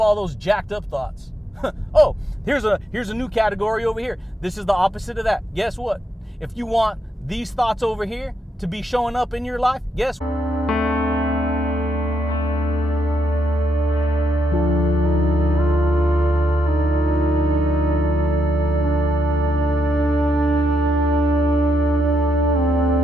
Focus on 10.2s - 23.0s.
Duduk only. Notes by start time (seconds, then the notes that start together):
10.21 C4
12.36 D4
14.52 D4
15.05 D#4
15.59 F4
16.68 D#4
18.82 D4
22.02 D4
22.57 C4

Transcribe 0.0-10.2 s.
all those jacked up thoughts? oh, here's a here's a new category over here. This is the opposite of that. Guess what? If you want these thoughts over here, to be showing up in your life, guess